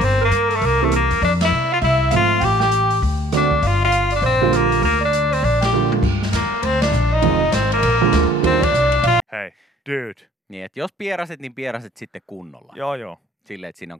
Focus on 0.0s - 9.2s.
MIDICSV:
0, 0, Header, 1, 7, 480
1, 0, Start_track
1, 0, Key_signature, -2, "minor"
1, 0, Tempo, 300451
1, 30, Time_signature, 4, 2, 24, 8
1, 14701, End_track
2, 0, Start_track
2, 0, Title_t, "Alto saxophone"
2, 0, Program_c, 0, 65
2, 6, Note_on_c, 0, 72, 66
2, 321, Note_off_c, 0, 72, 0
2, 337, Note_on_c, 0, 70, 69
2, 778, Note_on_c, 0, 69, 67
2, 802, Note_off_c, 0, 70, 0
2, 975, Note_on_c, 0, 70, 75
2, 999, Note_off_c, 0, 69, 0
2, 1299, Note_on_c, 0, 69, 58
2, 1323, Note_off_c, 0, 70, 0
2, 1462, Note_off_c, 0, 69, 0
2, 1471, Note_on_c, 0, 70, 66
2, 1919, Note_off_c, 0, 70, 0
2, 1960, Note_on_c, 0, 74, 68
2, 2094, Note_off_c, 0, 74, 0
2, 2267, Note_on_c, 0, 76, 69
2, 2709, Note_off_c, 0, 76, 0
2, 2751, Note_on_c, 0, 77, 76
2, 2828, Note_off_c, 0, 77, 0
2, 2902, Note_on_c, 0, 76, 74
2, 3355, Note_off_c, 0, 76, 0
2, 3363, Note_on_c, 0, 77, 82
2, 3848, Note_on_c, 0, 79, 79
2, 3872, Note_off_c, 0, 77, 0
2, 4142, Note_off_c, 0, 79, 0
2, 4151, Note_on_c, 0, 79, 75
2, 4776, Note_off_c, 0, 79, 0
2, 5337, Note_on_c, 0, 74, 69
2, 5800, Note_on_c, 0, 77, 65
2, 5824, Note_off_c, 0, 74, 0
2, 6101, Note_off_c, 0, 77, 0
2, 6157, Note_on_c, 0, 77, 71
2, 6570, Note_off_c, 0, 77, 0
2, 6580, Note_on_c, 0, 74, 66
2, 6746, Note_off_c, 0, 74, 0
2, 6756, Note_on_c, 0, 72, 72
2, 7236, Note_on_c, 0, 70, 72
2, 7260, Note_off_c, 0, 72, 0
2, 7701, Note_off_c, 0, 70, 0
2, 7710, Note_on_c, 0, 70, 73
2, 7989, Note_off_c, 0, 70, 0
2, 7998, Note_on_c, 0, 74, 72
2, 8490, Note_on_c, 0, 72, 72
2, 8514, Note_off_c, 0, 74, 0
2, 8680, Note_on_c, 0, 74, 78
2, 8704, Note_off_c, 0, 72, 0
2, 8951, Note_off_c, 0, 74, 0
2, 8960, Note_on_c, 0, 79, 64
2, 9415, Note_off_c, 0, 79, 0
2, 10098, Note_on_c, 0, 70, 57
2, 10582, Note_on_c, 0, 72, 64
2, 10606, Note_off_c, 0, 70, 0
2, 10872, Note_off_c, 0, 72, 0
2, 10882, Note_on_c, 0, 74, 65
2, 11370, Note_on_c, 0, 75, 75
2, 11394, Note_off_c, 0, 74, 0
2, 12019, Note_on_c, 0, 72, 70
2, 12043, Note_off_c, 0, 75, 0
2, 12328, Note_off_c, 0, 72, 0
2, 12352, Note_on_c, 0, 70, 74
2, 13238, Note_off_c, 0, 70, 0
2, 13475, Note_on_c, 0, 72, 79
2, 13745, Note_on_c, 0, 74, 81
2, 13769, Note_off_c, 0, 72, 0
2, 14415, Note_off_c, 0, 74, 0
2, 14438, Note_on_c, 0, 77, 84
2, 14701, Note_off_c, 0, 77, 0
2, 14701, End_track
3, 0, Start_track
3, 0, Title_t, "Tenor saxophone"
3, 0, Program_c, 1, 66
3, 69, Note_on_c, 1, 60, 85
3, 353, Note_off_c, 1, 60, 0
3, 398, Note_on_c, 1, 58, 77
3, 897, Note_on_c, 1, 57, 72
3, 921, Note_off_c, 1, 58, 0
3, 1061, Note_on_c, 1, 58, 86
3, 1085, Note_off_c, 1, 57, 0
3, 1353, Note_on_c, 1, 57, 65
3, 1377, Note_off_c, 1, 58, 0
3, 1502, Note_off_c, 1, 57, 0
3, 1537, Note_on_c, 1, 58, 79
3, 1954, Note_off_c, 1, 58, 0
3, 1995, Note_on_c, 1, 62, 83
3, 2122, Note_off_c, 1, 62, 0
3, 2314, Note_on_c, 1, 64, 76
3, 2735, Note_off_c, 1, 64, 0
3, 2772, Note_on_c, 1, 65, 73
3, 2844, Note_off_c, 1, 65, 0
3, 2944, Note_on_c, 1, 64, 85
3, 3377, Note_off_c, 1, 64, 0
3, 3456, Note_on_c, 1, 65, 103
3, 3916, Note_on_c, 1, 67, 86
3, 3940, Note_off_c, 1, 65, 0
3, 4193, Note_off_c, 1, 67, 0
3, 4202, Note_on_c, 1, 67, 86
3, 4804, Note_off_c, 1, 67, 0
3, 5382, Note_on_c, 1, 62, 78
3, 5865, Note_on_c, 1, 65, 87
3, 5889, Note_off_c, 1, 62, 0
3, 6134, Note_off_c, 1, 65, 0
3, 6144, Note_on_c, 1, 65, 84
3, 6570, Note_off_c, 1, 65, 0
3, 6644, Note_on_c, 1, 62, 74
3, 6780, Note_off_c, 1, 62, 0
3, 6804, Note_on_c, 1, 60, 83
3, 7283, Note_on_c, 1, 58, 76
3, 7307, Note_off_c, 1, 60, 0
3, 7741, Note_off_c, 1, 58, 0
3, 7750, Note_on_c, 1, 58, 76
3, 8016, Note_off_c, 1, 58, 0
3, 8071, Note_on_c, 1, 62, 73
3, 8533, Note_on_c, 1, 60, 73
3, 8557, Note_off_c, 1, 62, 0
3, 8709, Note_on_c, 1, 62, 84
3, 8733, Note_off_c, 1, 60, 0
3, 8996, Note_off_c, 1, 62, 0
3, 9026, Note_on_c, 1, 67, 74
3, 9450, Note_off_c, 1, 67, 0
3, 10157, Note_on_c, 1, 58, 66
3, 10627, Note_on_c, 1, 60, 81
3, 10651, Note_off_c, 1, 58, 0
3, 10905, Note_off_c, 1, 60, 0
3, 10915, Note_on_c, 1, 62, 74
3, 11410, Note_on_c, 1, 63, 91
3, 11434, Note_off_c, 1, 62, 0
3, 12050, Note_on_c, 1, 60, 74
3, 12074, Note_off_c, 1, 63, 0
3, 12343, Note_off_c, 1, 60, 0
3, 12362, Note_on_c, 1, 58, 77
3, 13243, Note_off_c, 1, 58, 0
3, 13520, Note_on_c, 1, 60, 88
3, 13810, Note_on_c, 1, 62, 94
3, 13834, Note_off_c, 1, 60, 0
3, 14448, Note_off_c, 1, 62, 0
3, 14493, Note_on_c, 1, 65, 103
3, 14701, Note_off_c, 1, 65, 0
3, 14701, End_track
4, 0, Start_track
4, 0, Title_t, "Grand piano"
4, 0, Program_c, 2, 0
4, 1309, Note_on_c, 2, 52, 64
4, 1315, Note_on_c, 2, 60, 61
4, 1316, Note_on_c, 2, 58, 57
4, 1322, Note_on_c, 2, 67, 69
4, 1462, Note_off_c, 2, 52, 0
4, 1465, Note_off_c, 2, 60, 0
4, 1466, Note_off_c, 2, 58, 0
4, 1469, Note_off_c, 2, 67, 0
4, 3395, Note_on_c, 2, 60, 45
4, 3398, Note_on_c, 2, 57, 40
4, 3400, Note_on_c, 2, 53, 45
4, 3406, Note_on_c, 2, 65, 55
4, 3876, Note_off_c, 2, 60, 0
4, 3878, Note_off_c, 2, 57, 0
4, 3879, Note_off_c, 2, 53, 0
4, 3882, Note_off_c, 2, 65, 0
4, 5307, Note_on_c, 2, 57, 48
4, 5309, Note_on_c, 2, 50, 57
4, 5313, Note_on_c, 2, 60, 47
4, 5315, Note_on_c, 2, 66, 55
4, 5585, Note_off_c, 2, 57, 0
4, 5586, Note_off_c, 2, 50, 0
4, 5587, Note_off_c, 2, 60, 0
4, 5589, Note_off_c, 2, 66, 0
4, 7048, Note_on_c, 2, 50, 61
4, 7058, Note_on_c, 2, 55, 64
4, 7058, Note_on_c, 2, 58, 64
4, 7063, Note_on_c, 2, 65, 85
4, 7676, Note_off_c, 2, 50, 0
4, 7681, Note_off_c, 2, 55, 0
4, 7681, Note_off_c, 2, 58, 0
4, 7684, Note_off_c, 2, 65, 0
4, 9159, Note_on_c, 2, 50, 57
4, 9159, Note_on_c, 2, 55, 51
4, 9165, Note_on_c, 2, 58, 50
4, 9167, Note_on_c, 2, 65, 65
4, 9638, Note_off_c, 2, 50, 0
4, 9638, Note_off_c, 2, 55, 0
4, 9641, Note_off_c, 2, 58, 0
4, 9642, Note_off_c, 2, 65, 0
4, 11538, Note_on_c, 2, 51, 62
4, 11541, Note_on_c, 2, 56, 54
4, 11543, Note_on_c, 2, 53, 50
4, 11543, Note_on_c, 2, 65, 70
4, 11552, Note_on_c, 2, 60, 57
4, 11818, Note_off_c, 2, 51, 0
4, 11819, Note_off_c, 2, 56, 0
4, 11820, Note_off_c, 2, 53, 0
4, 11820, Note_off_c, 2, 65, 0
4, 11825, Note_off_c, 2, 60, 0
4, 12798, Note_on_c, 2, 56, 65
4, 12800, Note_on_c, 2, 50, 77
4, 12803, Note_on_c, 2, 53, 61
4, 12807, Note_on_c, 2, 65, 80
4, 12810, Note_on_c, 2, 58, 65
4, 13427, Note_off_c, 2, 56, 0
4, 13428, Note_off_c, 2, 50, 0
4, 13430, Note_off_c, 2, 53, 0
4, 13431, Note_off_c, 2, 65, 0
4, 13433, Note_off_c, 2, 58, 0
4, 13464, Note_on_c, 2, 51, 53
4, 13468, Note_on_c, 2, 62, 53
4, 13469, Note_on_c, 2, 55, 51
4, 13472, Note_on_c, 2, 58, 52
4, 13478, Note_on_c, 2, 65, 64
4, 13739, Note_off_c, 2, 51, 0
4, 13741, Note_off_c, 2, 62, 0
4, 13742, Note_off_c, 2, 55, 0
4, 13743, Note_off_c, 2, 58, 0
4, 13746, Note_off_c, 2, 65, 0
4, 14701, End_track
5, 0, Start_track
5, 0, Title_t, "Upright bass"
5, 0, Program_c, 3, 32
5, 8, Note_on_c, 3, 31, 88
5, 466, Note_off_c, 3, 31, 0
5, 492, Note_on_c, 3, 43, 65
5, 948, Note_off_c, 3, 43, 0
5, 977, Note_on_c, 3, 36, 77
5, 1713, Note_off_c, 3, 36, 0
5, 1763, Note_on_c, 3, 40, 63
5, 1934, Note_off_c, 3, 40, 0
5, 1942, Note_on_c, 3, 41, 88
5, 2395, Note_off_c, 3, 41, 0
5, 2417, Note_on_c, 3, 48, 60
5, 2872, Note_off_c, 3, 48, 0
5, 2902, Note_on_c, 3, 36, 83
5, 3355, Note_off_c, 3, 36, 0
5, 3386, Note_on_c, 3, 32, 71
5, 3838, Note_off_c, 3, 32, 0
5, 3859, Note_on_c, 3, 33, 80
5, 4780, Note_off_c, 3, 33, 0
5, 4825, Note_on_c, 3, 38, 82
5, 5743, Note_off_c, 3, 38, 0
5, 5790, Note_on_c, 3, 31, 80
5, 6706, Note_off_c, 3, 31, 0
5, 6739, Note_on_c, 3, 34, 81
5, 7660, Note_off_c, 3, 34, 0
5, 7699, Note_on_c, 3, 38, 89
5, 8620, Note_off_c, 3, 38, 0
5, 8667, Note_on_c, 3, 34, 72
5, 9583, Note_off_c, 3, 34, 0
5, 9621, Note_on_c, 3, 43, 75
5, 10094, Note_off_c, 3, 43, 0
5, 10103, Note_on_c, 3, 39, 73
5, 10390, Note_off_c, 3, 39, 0
5, 10584, Note_on_c, 3, 38, 72
5, 11038, Note_off_c, 3, 38, 0
5, 11048, Note_on_c, 3, 34, 87
5, 11526, Note_off_c, 3, 34, 0
5, 11539, Note_on_c, 3, 29, 75
5, 12011, Note_off_c, 3, 29, 0
5, 12024, Note_on_c, 3, 32, 79
5, 12488, Note_off_c, 3, 32, 0
5, 12497, Note_on_c, 3, 34, 77
5, 12969, Note_off_c, 3, 34, 0
5, 12985, Note_on_c, 3, 38, 85
5, 13269, Note_off_c, 3, 38, 0
5, 13467, Note_on_c, 3, 39, 81
5, 13919, Note_off_c, 3, 39, 0
5, 13928, Note_on_c, 3, 36, 79
5, 14404, Note_off_c, 3, 36, 0
5, 14432, Note_on_c, 3, 34, 76
5, 14701, Note_off_c, 3, 34, 0
5, 14701, End_track
6, 0, Start_track
6, 0, Title_t, "Muted upright bass strokes"
6, 10406, Note_on_c, 9, 29, 37
6, 10565, Note_off_c, 9, 29, 0
6, 13280, Note_on_c, 9, 29, 39
6, 13439, Note_off_c, 9, 29, 0
6, 14701, End_track
7, 0, Start_track
7, 0, Title_t, "Drums"
7, 16, Note_on_c, 9, 46, 44
7, 17, Note_on_c, 9, 36, 32
7, 176, Note_off_c, 9, 46, 0
7, 177, Note_off_c, 9, 36, 0
7, 505, Note_on_c, 9, 42, 47
7, 665, Note_off_c, 9, 42, 0
7, 807, Note_on_c, 9, 46, 32
7, 967, Note_off_c, 9, 46, 0
7, 985, Note_on_c, 9, 46, 42
7, 987, Note_on_c, 9, 36, 28
7, 1145, Note_off_c, 9, 46, 0
7, 1146, Note_off_c, 9, 36, 0
7, 1464, Note_on_c, 9, 42, 54
7, 1467, Note_on_c, 9, 37, 56
7, 1624, Note_off_c, 9, 42, 0
7, 1627, Note_off_c, 9, 37, 0
7, 1768, Note_on_c, 9, 46, 35
7, 1928, Note_off_c, 9, 46, 0
7, 1949, Note_on_c, 9, 36, 34
7, 1953, Note_on_c, 9, 46, 41
7, 2109, Note_off_c, 9, 36, 0
7, 2113, Note_off_c, 9, 46, 0
7, 2250, Note_on_c, 9, 51, 61
7, 2253, Note_on_c, 9, 38, 67
7, 2410, Note_off_c, 9, 51, 0
7, 2413, Note_off_c, 9, 38, 0
7, 2902, Note_on_c, 9, 46, 40
7, 2907, Note_on_c, 9, 36, 30
7, 3062, Note_off_c, 9, 46, 0
7, 3067, Note_off_c, 9, 36, 0
7, 3372, Note_on_c, 9, 42, 51
7, 3376, Note_on_c, 9, 37, 56
7, 3532, Note_off_c, 9, 42, 0
7, 3535, Note_off_c, 9, 37, 0
7, 3855, Note_on_c, 9, 46, 42
7, 3862, Note_on_c, 9, 36, 34
7, 4014, Note_off_c, 9, 46, 0
7, 4022, Note_off_c, 9, 36, 0
7, 4157, Note_on_c, 9, 38, 42
7, 4317, Note_off_c, 9, 38, 0
7, 4339, Note_on_c, 9, 42, 45
7, 4498, Note_off_c, 9, 42, 0
7, 4640, Note_on_c, 9, 46, 34
7, 4800, Note_off_c, 9, 46, 0
7, 4830, Note_on_c, 9, 36, 31
7, 4837, Note_on_c, 9, 46, 40
7, 4990, Note_off_c, 9, 36, 0
7, 4997, Note_off_c, 9, 46, 0
7, 5311, Note_on_c, 9, 42, 50
7, 5314, Note_on_c, 9, 37, 58
7, 5314, Note_on_c, 9, 38, 33
7, 5471, Note_off_c, 9, 42, 0
7, 5474, Note_off_c, 9, 37, 0
7, 5474, Note_off_c, 9, 38, 0
7, 5610, Note_on_c, 9, 36, 45
7, 5770, Note_off_c, 9, 36, 0
7, 5791, Note_on_c, 9, 36, 31
7, 5792, Note_on_c, 9, 46, 43
7, 5951, Note_off_c, 9, 36, 0
7, 5951, Note_off_c, 9, 46, 0
7, 6264, Note_on_c, 9, 42, 53
7, 6424, Note_off_c, 9, 42, 0
7, 6557, Note_on_c, 9, 46, 37
7, 6716, Note_off_c, 9, 46, 0
7, 6746, Note_on_c, 9, 46, 40
7, 6747, Note_on_c, 9, 36, 28
7, 6906, Note_off_c, 9, 46, 0
7, 6907, Note_off_c, 9, 36, 0
7, 7234, Note_on_c, 9, 42, 47
7, 7237, Note_on_c, 9, 37, 52
7, 7394, Note_off_c, 9, 42, 0
7, 7397, Note_off_c, 9, 37, 0
7, 7542, Note_on_c, 9, 46, 35
7, 7702, Note_off_c, 9, 46, 0
7, 7713, Note_on_c, 9, 36, 34
7, 7714, Note_on_c, 9, 46, 43
7, 7873, Note_off_c, 9, 36, 0
7, 7873, Note_off_c, 9, 46, 0
7, 8198, Note_on_c, 9, 42, 49
7, 8358, Note_off_c, 9, 42, 0
7, 8512, Note_on_c, 9, 46, 38
7, 8672, Note_off_c, 9, 46, 0
7, 8680, Note_on_c, 9, 36, 31
7, 8693, Note_on_c, 9, 46, 40
7, 8840, Note_off_c, 9, 36, 0
7, 8853, Note_off_c, 9, 46, 0
7, 8983, Note_on_c, 9, 51, 55
7, 8987, Note_on_c, 9, 38, 70
7, 9143, Note_off_c, 9, 51, 0
7, 9146, Note_off_c, 9, 38, 0
7, 9460, Note_on_c, 9, 48, 61
7, 9620, Note_off_c, 9, 48, 0
7, 9631, Note_on_c, 9, 36, 77
7, 9638, Note_on_c, 9, 49, 69
7, 9790, Note_off_c, 9, 36, 0
7, 9798, Note_off_c, 9, 49, 0
7, 9945, Note_on_c, 9, 38, 44
7, 10105, Note_off_c, 9, 38, 0
7, 10112, Note_on_c, 9, 36, 21
7, 10112, Note_on_c, 9, 44, 49
7, 10112, Note_on_c, 9, 51, 59
7, 10115, Note_on_c, 9, 38, 61
7, 10271, Note_off_c, 9, 44, 0
7, 10271, Note_off_c, 9, 51, 0
7, 10272, Note_off_c, 9, 36, 0
7, 10274, Note_off_c, 9, 38, 0
7, 10588, Note_on_c, 9, 36, 19
7, 10588, Note_on_c, 9, 51, 55
7, 10748, Note_off_c, 9, 36, 0
7, 10748, Note_off_c, 9, 51, 0
7, 10894, Note_on_c, 9, 51, 59
7, 10897, Note_on_c, 9, 38, 77
7, 11053, Note_off_c, 9, 51, 0
7, 11056, Note_off_c, 9, 38, 0
7, 11065, Note_on_c, 9, 44, 49
7, 11225, Note_off_c, 9, 44, 0
7, 11541, Note_on_c, 9, 51, 51
7, 11544, Note_on_c, 9, 36, 25
7, 11700, Note_off_c, 9, 51, 0
7, 11704, Note_off_c, 9, 36, 0
7, 12019, Note_on_c, 9, 44, 62
7, 12019, Note_on_c, 9, 51, 62
7, 12022, Note_on_c, 9, 38, 62
7, 12025, Note_on_c, 9, 36, 17
7, 12178, Note_off_c, 9, 44, 0
7, 12178, Note_off_c, 9, 51, 0
7, 12182, Note_off_c, 9, 38, 0
7, 12185, Note_off_c, 9, 36, 0
7, 12332, Note_on_c, 9, 51, 39
7, 12491, Note_off_c, 9, 51, 0
7, 12506, Note_on_c, 9, 51, 60
7, 12507, Note_on_c, 9, 36, 23
7, 12665, Note_off_c, 9, 51, 0
7, 12667, Note_off_c, 9, 36, 0
7, 12982, Note_on_c, 9, 44, 52
7, 12982, Note_on_c, 9, 51, 54
7, 12985, Note_on_c, 9, 38, 63
7, 12989, Note_on_c, 9, 36, 24
7, 13142, Note_off_c, 9, 44, 0
7, 13142, Note_off_c, 9, 51, 0
7, 13145, Note_off_c, 9, 38, 0
7, 13149, Note_off_c, 9, 36, 0
7, 13475, Note_on_c, 9, 36, 24
7, 13482, Note_on_c, 9, 51, 55
7, 13635, Note_off_c, 9, 36, 0
7, 13642, Note_off_c, 9, 51, 0
7, 13778, Note_on_c, 9, 36, 70
7, 13789, Note_on_c, 9, 51, 72
7, 13938, Note_off_c, 9, 36, 0
7, 13949, Note_off_c, 9, 51, 0
7, 13963, Note_on_c, 9, 44, 48
7, 14123, Note_off_c, 9, 44, 0
7, 14247, Note_on_c, 9, 51, 45
7, 14407, Note_off_c, 9, 51, 0
7, 14431, Note_on_c, 9, 36, 20
7, 14434, Note_on_c, 9, 51, 55
7, 14591, Note_off_c, 9, 36, 0
7, 14594, Note_off_c, 9, 51, 0
7, 14701, End_track
0, 0, End_of_file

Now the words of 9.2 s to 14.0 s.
hei, dude. Niin, että jos pierasit, niin pierasit sitten kunnolla. Joo, joo. Silleen, että siinä on